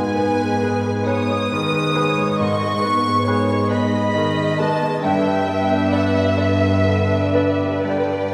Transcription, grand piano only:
0, 0, Header, 1, 2, 480
1, 0, Start_track
1, 0, Tempo, 895522
1, 1289, Time_signature, 6, 3, 24, 8
1, 1289, Tempo, 878477
1, 3209, Tempo, 934579
1, 3689, Tempo, 993377
1, 4404, End_track
2, 0, Start_track
2, 0, Title_t, "Grand piano"
2, 0, Program_c, 0, 0
2, 0, Control_c, 0, 64, 127
2, 0, Note_on_c, 0, 44, 60
2, 88, Note_on_c, 0, 59, 49
2, 330, Note_on_c, 0, 68, 46
2, 334, Note_on_c, 0, 71, 48
2, 478, Note_off_c, 0, 59, 0
2, 553, Note_off_c, 0, 68, 0
2, 555, Note_off_c, 0, 71, 0
2, 570, Note_on_c, 0, 68, 48
2, 572, Note_on_c, 0, 71, 51
2, 790, Note_off_c, 0, 68, 0
2, 791, Note_off_c, 0, 71, 0
2, 811, Note_on_c, 0, 51, 52
2, 1048, Note_on_c, 0, 68, 51
2, 1048, Note_on_c, 0, 71, 53
2, 1192, Note_off_c, 0, 51, 0
2, 1266, Note_off_c, 0, 68, 0
2, 1266, Note_off_c, 0, 71, 0
2, 1268, Note_off_c, 0, 44, 0
2, 1287, Note_on_c, 0, 44, 57
2, 1299, Control_c, 0, 64, 0
2, 1389, Control_c, 0, 64, 127
2, 1524, Note_on_c, 0, 59, 53
2, 1764, Note_on_c, 0, 68, 50
2, 1766, Note_on_c, 0, 71, 51
2, 1905, Note_off_c, 0, 59, 0
2, 1980, Note_off_c, 0, 68, 0
2, 1981, Note_off_c, 0, 71, 0
2, 1998, Note_on_c, 0, 68, 44
2, 1999, Note_on_c, 0, 71, 46
2, 2217, Note_off_c, 0, 68, 0
2, 2218, Note_off_c, 0, 71, 0
2, 2240, Note_on_c, 0, 51, 52
2, 2486, Note_on_c, 0, 56, 51
2, 2488, Note_on_c, 0, 71, 50
2, 2626, Note_off_c, 0, 51, 0
2, 2701, Note_off_c, 0, 44, 0
2, 2704, Note_off_c, 0, 56, 0
2, 2704, Note_off_c, 0, 71, 0
2, 2726, Note_on_c, 0, 43, 67
2, 2732, Control_c, 0, 64, 0
2, 2810, Control_c, 0, 64, 127
2, 2964, Note_on_c, 0, 59, 51
2, 3211, Note_on_c, 0, 71, 44
2, 3213, Note_on_c, 0, 74, 46
2, 3347, Note_off_c, 0, 59, 0
2, 3423, Note_off_c, 0, 71, 0
2, 3424, Note_off_c, 0, 74, 0
2, 3441, Note_on_c, 0, 71, 43
2, 3444, Note_on_c, 0, 74, 42
2, 3667, Note_off_c, 0, 71, 0
2, 3668, Note_off_c, 0, 74, 0
2, 3686, Note_on_c, 0, 50, 45
2, 3926, Note_on_c, 0, 71, 42
2, 3927, Note_on_c, 0, 74, 45
2, 4075, Note_off_c, 0, 50, 0
2, 4151, Note_off_c, 0, 71, 0
2, 4152, Note_off_c, 0, 74, 0
2, 4154, Note_off_c, 0, 43, 0
2, 4168, Note_on_c, 0, 43, 52
2, 4183, Control_c, 0, 64, 0
2, 4254, Control_c, 0, 64, 127
2, 4404, Note_off_c, 0, 43, 0
2, 4404, End_track
0, 0, End_of_file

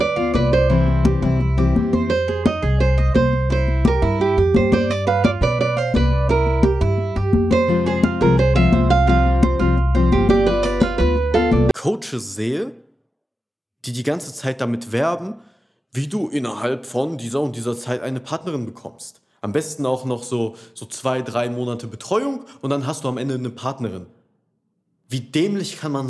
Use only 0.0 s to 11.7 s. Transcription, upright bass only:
0, 0, Header, 1, 2, 480
1, 0, Start_track
1, 0, Key_signature, -4, "minor"
1, 0, Tempo, 349243
1, 958, Time_signature, 4, 2, 24, 8
1, 16094, End_track
2, 0, Start_track
2, 0, Title_t, "Upright bass"
2, 0, Program_c, 0, 32
2, 0, Note_on_c, 0, 38, 92
2, 424, Note_off_c, 0, 38, 0
2, 468, Note_on_c, 0, 36, 79
2, 1598, Note_off_c, 0, 36, 0
2, 1680, Note_on_c, 0, 36, 93
2, 2352, Note_off_c, 0, 36, 0
2, 2409, Note_on_c, 0, 41, 75
2, 3530, Note_off_c, 0, 41, 0
2, 3615, Note_on_c, 0, 36, 92
2, 4282, Note_off_c, 0, 36, 0
2, 4323, Note_on_c, 0, 36, 84
2, 5447, Note_off_c, 0, 36, 0
2, 5525, Note_on_c, 0, 43, 92
2, 5973, Note_off_c, 0, 43, 0
2, 6006, Note_on_c, 0, 41, 71
2, 6230, Note_off_c, 0, 41, 0
2, 6251, Note_on_c, 0, 43, 79
2, 7370, Note_off_c, 0, 43, 0
2, 7433, Note_on_c, 0, 47, 100
2, 8109, Note_off_c, 0, 47, 0
2, 8165, Note_on_c, 0, 36, 84
2, 9286, Note_off_c, 0, 36, 0
2, 9358, Note_on_c, 0, 43, 94
2, 9807, Note_off_c, 0, 43, 0
2, 9841, Note_on_c, 0, 43, 70
2, 10066, Note_off_c, 0, 43, 0
2, 10084, Note_on_c, 0, 41, 80
2, 11204, Note_off_c, 0, 41, 0
2, 11284, Note_on_c, 0, 36, 91
2, 11952, Note_off_c, 0, 36, 0
2, 11990, Note_on_c, 0, 36, 81
2, 13115, Note_off_c, 0, 36, 0
2, 13203, Note_on_c, 0, 36, 89
2, 13871, Note_off_c, 0, 36, 0
2, 13913, Note_on_c, 0, 31, 82
2, 15036, Note_off_c, 0, 31, 0
2, 15110, Note_on_c, 0, 38, 94
2, 15782, Note_off_c, 0, 38, 0
2, 15829, Note_on_c, 0, 36, 89
2, 16094, Note_off_c, 0, 36, 0
2, 16094, End_track
0, 0, End_of_file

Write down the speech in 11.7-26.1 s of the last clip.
Coaches sehe, die die ganze Zeit damit werben, wie du innerhalb von dieser und dieser Zeit eine Partnerin bekommst. Am besten auch noch so, so zwei, drei Monate Betreuung und dann hast du am Ende eine Partnerin. Wie dämlich kann man